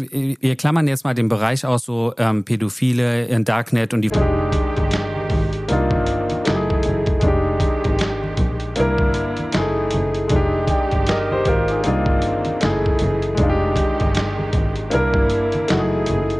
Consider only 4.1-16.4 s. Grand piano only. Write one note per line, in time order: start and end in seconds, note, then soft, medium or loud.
4.12 5.64 G#3 medium
4.12 5.66 D4 medium
4.18 5.67 D#4 medium
4.18 5.69 G4 medium
5.68 6.45 A#3 medium
5.68 6.46 D4 medium
5.68 6.45 D#4 medium
5.73 6.48 F4 medium
6.45 7.22 A3 medium
6.45 7.23 D#4 medium
6.45 7.24 E4 medium
6.49 6.55 G4 medium
6.56 7.28 G#4 medium
7.20 8.72 G#3 medium
7.20 8.73 D4 medium
7.25 8.75 D#4 medium
7.25 8.76 G4 medium
8.76 9.53 A#3 medium
8.76 9.54 D4 medium
8.76 9.54 E4 medium
8.80 9.55 A#4 medium
9.53 9.61 G#3 medium
9.53 10.31 D#4 medium
9.53 10.31 E4 medium
9.57 10.33 A3 medium
9.57 10.32 G#4 medium
10.27 11.80 G#3 medium
10.27 10.68 D4 medium
10.33 10.69 D#4 medium
10.33 10.71 G4 medium
10.70 11.06 D5 medium
10.70 11.06 G5 medium
11.08 11.31 A#4 medium
11.08 11.30 D#5 medium
11.32 11.46 G4 medium
11.32 11.46 C5 medium
11.48 11.69 F4 medium
11.48 11.69 A#4 medium
11.71 11.85 D#4 medium
11.71 12.07 G#4 medium
11.83 12.61 A#3 medium
11.83 12.61 D4 medium
11.83 12.60 D#4 medium
11.88 12.63 F4 medium
12.61 13.38 A3 medium
12.61 13.38 D#4 medium
12.61 13.39 E4 medium
12.65 13.40 G#4 medium
13.35 14.87 G#3 medium
13.35 14.89 D4 medium
13.40 14.90 D#4 medium
13.40 13.48 F4 medium
13.50 14.95 G4 medium
14.91 15.68 A#3 medium
14.91 15.69 D4 medium
14.91 15.69 E4 medium
14.95 15.70 A#4 medium
15.68 16.40 A3 medium
15.68 16.40 D#4 medium
15.68 16.40 E4 medium
15.72 15.78 F#4 medium
15.79 16.40 G#4 medium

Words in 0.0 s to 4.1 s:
äh, wir klammern jetzt mal den Bereich aus so ähm, Pädophile, äh, Darknet und die